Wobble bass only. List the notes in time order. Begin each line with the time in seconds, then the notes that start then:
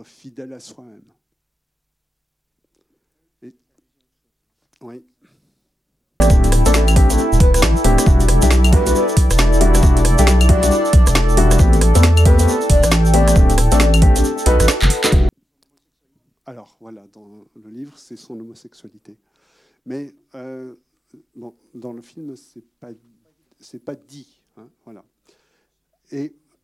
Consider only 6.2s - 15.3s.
6.30 D1
6.66 A1
7.32 D1
7.62 A1
7.84 D1
8.06 E1
8.42 B1
9.17 B1
9.31 E1
9.83 E1
10.19 B1
10.93 B1
11.07 E1
11.59 A1
11.95 E2
12.70 E1
12.83 A1
13.36 D1
13.72 A1
14.46 B1
14.60 A1
14.82 F#1
15.12 E1